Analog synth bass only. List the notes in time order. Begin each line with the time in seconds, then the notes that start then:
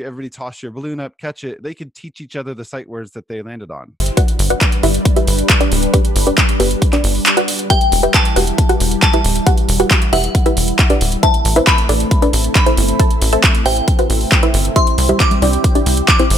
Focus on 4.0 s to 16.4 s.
Already playing: G1
4.39 G1
4.83 G1
5.27 G1
5.72 D1
6.16 G1
6.60 G1
7.04 G1
7.92 E1
8.36 E1
8.80 E1
9.25 D1
9.69 E1
10.13 E1
10.57 E1
11.01 D1
11.45 A1
11.89 A1
12.33 A1
12.77 G1
13.22 A1
13.66 A1
14.10 A1
14.54 G1
14.98 C2
15.42 C2
15.86 C2
16.30 G1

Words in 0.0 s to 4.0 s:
Everybody toss your balloon up, catch it. They could teach each other the sight words that they landed on.